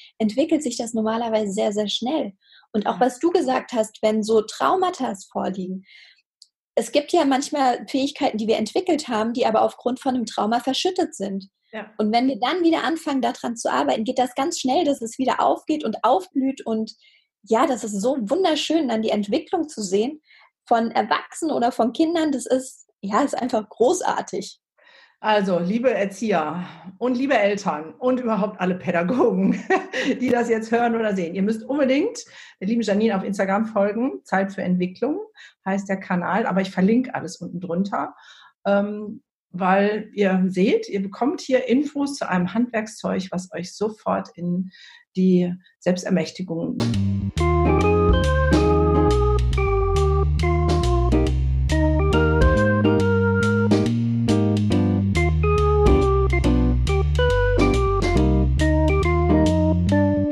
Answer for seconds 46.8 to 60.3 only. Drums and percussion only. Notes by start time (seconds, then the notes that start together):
46.93 ride
47.37 hi-hat pedal, ride
47.81 ride
48.09 kick
48.23 hi-hat pedal, ride
48.53 snare, ride
49.10 hi-hat pedal, ride
49.38 ride
49.53 ride
49.96 hi-hat pedal, ride
50.39 ride
50.68 snare
50.83 hi-hat pedal, ride
51.12 ride
51.26 ride
51.69 hi-hat pedal, ride
52.12 ride
52.41 kick, ride
52.56 hi-hat pedal
53.00 ride
53.42 hi-hat pedal, ride
53.71 snare, ride
53.86 ride
54.28 hi-hat pedal, ride
54.56 ride
54.72 ride
55.15 hi-hat pedal, ride
55.58 ride
55.86 kick, ride
56.01 hi-hat pedal
56.30 ride
56.44 ride
56.87 hi-hat pedal, ride
57.15 ride
57.30 ride
57.58 snare
57.73 hi-hat pedal, ride
58.02 snare, ride
58.17 ride
58.59 hi-hat pedal, ride
58.88 ride
59.03 ride
59.46 hi-hat pedal, ride
59.89 ride